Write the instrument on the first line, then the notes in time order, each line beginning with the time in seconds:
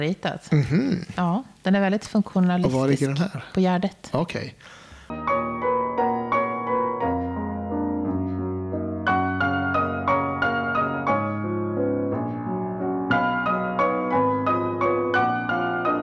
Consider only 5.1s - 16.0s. grand piano
Already playing: D#2 D#5 A#5 D#6
5.27 A#2 C#5 C#6
5.62 A#3 B4 B5
5.98 A#2 A#4 F#5 A#5
6.32 A#3 C#5 C#6
6.67 A#2 B4 B5
7.00 F2 A#4 F5 A#5
7.36 G#3
7.71 A#3 D4
8.05 F#2
8.38 F#3
8.72 A#3 D#4
9.07 F#2 F#5 C#6 F#6
9.40 C#3 F5 F6
9.74 A#3 D#5 D#6
10.08 C#3 C#5 A#5 C#6
10.42 A#3 F5 F6
10.75 C#3 D#5 D#6
11.07 G#2 C#5 G#5 C#6
11.44 F3
11.77 B3 C#4
12.12 A#1
12.46 F#3
12.80 C#4 F#4
13.10 B1 F5 B5 F6
13.46 F#3 D#5 D#6
13.79 B3 D#4 C#5 C#6
14.10 G#1 B4 G#5 B5
14.46 F3 D#5 D#6
14.81 B3 F4 C#5 C#6
15.14 A#1 F#5 D6 F#6
15.49 F3 F5 F6
15.85 A#3 D4 D#5 D#6